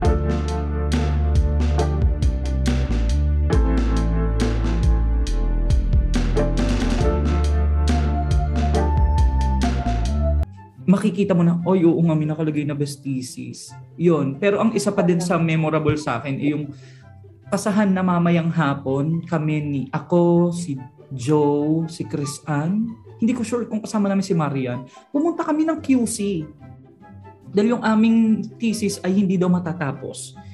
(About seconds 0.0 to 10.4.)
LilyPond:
<<
  \new Staff \with { instrumentName = "Soft synth lead" } { \time 4/4 \key d \minor \tempo 4 = 69 r1 | r1 | r4 f''4 a''4 f''8 e''8 | }
  \new Staff \with { instrumentName = "Synth drone" } { \time 4/4 \key d \minor d'1~ | d'1~ | d'1 | }
  \new Staff \with { instrumentName = "Felt piano" } { \time 4/4 \key d \minor <f a d' a'>2 <f a d' g'>16 r4. r16 | <e a c' a'>2~ <e a c' a'>8 r8. <e a c' d''>8. | <f a d' a'>2 <f a d' g'>16 r4. r16 | }
  \new Staff \with { instrumentName = "Detuned saw bass" } { \clef bass \time 4/4 \key d \minor d,2~ d,8 c,8. a,,16 d,8 | a,,2 e,,4 e,,8 g,,16 e,,16 | d,2~ d,8 c,8. a,,16 d,8 | }
  \new DrumStaff \with { instrumentName = "Drums" } \drummode { \time 4/4 <hh bd>16 sn16 hh8 <hh sn>8 <hh bd>16 sn16 hh16 bd16 <hh bd>16 hh16 <hh sn>16 sn16 hh8 | <hh bd>16 sn16 hh8 <hh sn>16 sn16 <hh bd>8 hh8 <hh bd>16 bd16 <hh sn>16 hh16 <hh sn>32 <hh sn>32 <hh sn>32 <hh sn>32 | <hh bd>16 sn16 hh8 <hh sn>8 <hh bd>16 sn16 hh16 bd16 <hh bd>16 hh16 <hh sn>16 sn16 hh8 | }
>>